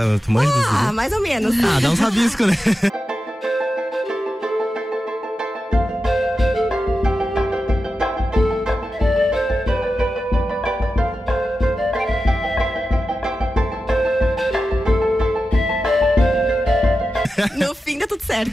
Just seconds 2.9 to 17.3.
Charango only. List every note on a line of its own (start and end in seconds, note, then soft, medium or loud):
2.94 3.08 E4 soft
2.94 3.08 C5 soft
2.94 3.09 G5 soft
3.09 3.26 E4 medium
3.09 3.26 A4 medium
3.09 3.27 C5 medium
3.09 3.26 E5 medium
3.09 3.26 A5 medium
3.27 3.43 E4 soft
3.27 3.43 C5 soft
3.27 3.43 A5 soft
3.43 3.60 E4 medium
3.43 3.60 A4 medium
3.43 3.59 C5 medium
3.43 3.60 E5 medium
3.43 3.59 A5 medium
3.60 3.76 E4 soft
3.60 3.77 C5 soft
3.60 3.77 A5 soft
3.76 3.92 E4 medium
3.76 3.92 C5 soft
3.76 3.93 E5 soft
3.76 3.91 A5 medium
3.92 4.08 E4 soft
3.92 4.09 C5 soft
3.92 4.09 A5 soft
4.09 4.26 E4 medium
4.09 4.25 A4 medium
4.09 4.26 C5 medium
4.09 4.26 E5 medium
4.09 4.25 A5 medium
4.26 4.41 E4 soft
4.26 4.42 C5 soft
4.26 4.42 A5 soft
4.42 4.58 E4 medium
4.42 4.58 A4 medium
4.42 4.59 C5 medium
4.42 4.59 E5 medium
4.42 4.58 A5 medium
4.60 4.75 E4 soft
4.60 4.75 C5 soft
4.60 4.75 A5 soft
4.75 4.92 E4 medium
4.75 4.91 A4 medium
4.75 4.91 C5 medium
4.75 4.92 E5 medium
4.75 4.91 A5 medium
4.92 5.06 E4 soft
4.92 5.06 C5 soft
4.92 5.06 A5 soft
5.07 5.23 E4 soft
5.07 5.23 C5 soft
5.07 5.23 E5 soft
5.07 5.22 A5 soft
5.23 5.38 E4 soft
5.23 5.38 C5 soft
5.23 5.39 A5 soft
5.39 5.55 E4 medium
5.39 5.56 A4 medium
5.39 5.55 C5 medium
5.39 5.56 E5 medium
5.39 5.54 A5 medium
5.55 5.71 E4 soft
5.55 5.71 C5 soft
5.55 5.72 A5 soft
5.71 5.88 A4 medium
5.71 5.89 C5 medium
5.71 5.88 F5 medium
5.89 6.03 C5 soft
5.89 6.04 F5 soft
6.04 6.21 A4 medium
6.04 6.21 C5 medium
6.04 6.21 F5 medium
6.22 6.36 C5 soft
6.22 6.36 F5 soft
6.36 6.54 A4 soft
6.36 6.54 C5 soft
6.36 6.53 F5 medium
6.55 6.70 C5 soft
6.55 6.70 F5 soft
6.71 6.87 A4 medium
6.71 6.87 C5 medium
6.71 6.86 F5 medium
6.87 7.04 C5 soft
6.87 7.03 F5 soft
7.04 7.20 E4 medium
7.04 7.20 G4 medium
7.04 7.19 C5 medium
7.04 7.20 E5 medium
7.04 7.19 G5 medium
7.20 7.35 E4 soft
7.20 7.36 C5 soft
7.20 7.35 G5 soft
7.36 7.52 E4 medium
7.36 7.52 G4 medium
7.36 7.52 C5 medium
7.36 7.52 E5 medium
7.36 7.51 G5 medium
7.52 7.68 E4 soft
7.52 7.68 C5 medium
7.52 7.68 G5 medium
7.68 7.84 E4 medium
7.68 7.83 C5 medium
7.68 7.85 E5 medium
7.68 7.83 G5 medium
7.84 7.99 E4 soft
7.84 7.99 C5 soft
7.84 8.00 G5 medium
8.00 8.17 E4 medium
8.00 8.17 G4 medium
8.00 8.17 C5 medium
8.00 8.17 E5 medium
8.00 8.16 G5 medium
8.17 8.32 E4 soft
8.17 8.31 C5 soft
8.17 8.33 G5 soft
8.32 8.50 E4 medium
8.32 8.50 A4 medium
8.32 8.50 C5 medium
8.32 8.50 E5 medium
8.32 8.49 A5 medium
8.51 8.65 E4 soft
8.51 8.65 A4 soft
8.51 8.65 A5 soft
8.66 8.83 E4 medium
8.66 8.81 A4 medium
8.66 8.83 C5 medium
8.66 8.83 E5 medium
8.66 8.81 A5 medium
8.82 8.99 E4 soft
8.82 8.99 A4 soft
8.82 8.99 A5 medium
8.99 9.16 E4 medium
8.99 9.15 A4 medium
8.99 9.16 E5 medium
8.99 9.15 A5 medium
9.16 9.31 E4 soft
9.16 9.32 A4 soft
9.16 9.32 A5 soft
9.32 9.49 E4 medium
9.32 9.49 A4 medium
9.32 9.49 C5 medium
9.32 9.49 E5 medium
9.32 9.48 A5 medium
9.50 9.66 E4 soft
9.50 9.66 A4 soft
9.50 9.66 A5 medium
9.67 9.82 G4 medium
9.67 9.83 B4 medium
9.67 9.82 D5 medium
9.67 9.83 G5 medium
9.67 9.81 B5 medium
9.82 9.99 B4 soft
9.82 9.99 D5 soft
9.82 9.98 B5 soft
9.99 10.14 G4 medium
9.99 10.15 B4 medium
9.99 10.15 D5 medium
9.99 10.15 G5 medium
9.99 10.15 B5 medium
10.16 10.32 B4 soft
10.16 10.32 D5 soft
10.16 10.31 B5 medium
10.33 10.48 B4 medium
10.33 10.48 D5 medium
10.33 10.48 G5 medium
10.33 10.48 B5 soft
10.49 10.65 B4 soft
10.49 10.65 D5 medium
10.49 10.64 B5 medium
10.65 10.80 G4 medium
10.65 10.81 B4 medium
10.65 10.81 D5 medium
10.65 10.81 G5 medium
10.65 10.81 B5 medium
10.82 10.97 B4 soft
10.82 10.97 D5 soft
10.82 10.97 B5 soft
10.97 11.13 A4 medium
10.97 11.13 C5 medium
10.97 11.12 F5 medium
11.14 11.29 C5 soft
11.14 11.29 F5 soft
11.28 11.45 A4 medium
11.28 11.44 C5 medium
11.28 11.43 F5 medium
11.44 11.61 C5 soft
11.44 11.61 F5 soft
11.62 11.78 A4 soft
11.62 11.78 C5 medium
11.62 11.76 F5 medium
11.78 11.94 C5 soft
11.78 11.94 F5 soft
11.94 12.10 A4 medium
11.94 12.11 C5 medium
11.94 12.10 F5 medium
12.11 12.26 C5 soft
12.11 12.27 F5 medium
12.27 12.43 E4 medium
12.27 12.43 G4 medium
12.27 12.43 C5 medium
12.27 12.43 E5 medium
12.27 12.42 G5 medium
12.43 12.58 E4 soft
12.43 12.59 C5 soft
12.43 12.59 G5 soft
12.59 12.76 E4 medium
12.59 12.76 G4 medium
12.59 12.75 C5 medium
12.59 12.75 E5 medium
12.59 12.74 G5 medium
12.76 12.91 E4 soft
12.76 12.91 C5 soft
12.76 12.91 G5 medium
12.91 13.08 E4 medium
12.91 13.08 C5 medium
12.91 13.08 E5 medium
12.91 13.07 G5 medium
13.09 13.23 E4 soft
13.09 13.24 C5 soft
13.09 13.24 G5 soft
13.24 13.41 E4 medium
13.24 13.40 G4 medium
13.24 13.40 C5 medium
13.24 13.41 E5 medium
13.24 13.39 G5 medium
13.41 13.55 E4 soft
13.41 13.55 C5 soft
13.41 13.57 G5 medium
13.56 13.72 E4 medium
13.56 13.73 A4 medium
13.56 13.71 C5 medium
13.56 13.72 E5 medium
13.56 13.71 A5 medium
13.72 13.88 E4 soft
13.72 13.88 C5 soft
13.72 13.88 A5 soft
13.89 14.05 E4 medium
13.89 14.05 A4 medium
13.89 14.05 C5 medium
13.89 14.05 E5 medium
13.89 14.04 A5 medium
14.05 14.20 E4 soft
14.05 14.20 C5 soft
14.05 14.21 A5 medium
14.20 14.37 E4 medium
14.20 14.37 C5 medium
14.20 14.38 E5 medium
14.20 14.36 A5 medium
14.37 14.53 E4 soft
14.37 14.53 C5 medium
14.37 14.53 A5 soft
14.53 14.71 E4 medium
14.53 14.70 A4 medium
14.53 14.70 C5 medium
14.53 14.70 E5 medium
14.53 14.69 A5 medium
14.70 14.85 E4 soft
14.70 14.85 C5 soft
14.70 14.85 A5 soft
14.85 15.02 E4 medium
14.85 15.03 A4 medium
14.85 15.01 C5 medium
14.85 15.01 E5 medium
14.85 15.00 A5 medium
15.01 15.19 E4 soft
15.01 15.19 C5 soft
15.01 15.19 A5 soft
15.19 15.35 E4 medium
15.19 15.36 A4 medium
15.19 15.34 C5 medium
15.19 15.35 E5 medium
15.19 15.34 A5 medium
15.35 15.52 E4 soft
15.35 15.52 C5 soft
15.35 15.52 A5 soft
15.53 15.69 E4 medium
15.53 15.68 C5 soft
15.53 15.69 E5 medium
15.53 15.68 A5 medium
15.69 15.84 E4 soft
15.69 15.84 C5 soft
15.69 15.85 A5 medium
15.84 16.01 E4 medium
15.84 16.01 A4 medium
15.84 16.02 C5 medium
15.84 16.01 E5 medium
15.84 16.01 A5 medium
16.02 16.17 E4 soft
16.02 16.16 C5 soft
16.02 16.18 A5 medium
16.17 16.34 A4 medium
16.17 16.33 C5 medium
16.17 16.32 F5 medium
16.33 16.48 C5 soft
16.33 16.49 F5 medium
16.48 16.66 A4 soft
16.48 16.65 C5 medium
16.48 16.65 F5 medium
16.66 16.82 A4 medium
16.66 16.82 C5 medium
16.66 16.83 F5 medium
16.83 16.99 A4 medium
16.83 16.99 C5 soft
16.83 16.98 F5 medium
16.99 17.14 C5 soft
16.99 17.15 F5 medium
17.15 17.25 A4 medium
17.15 17.25 C5 medium
17.15 17.25 F5 medium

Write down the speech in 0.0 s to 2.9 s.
Tu manja ah, mais ou menos. Ah, dá uns rabiscos, né?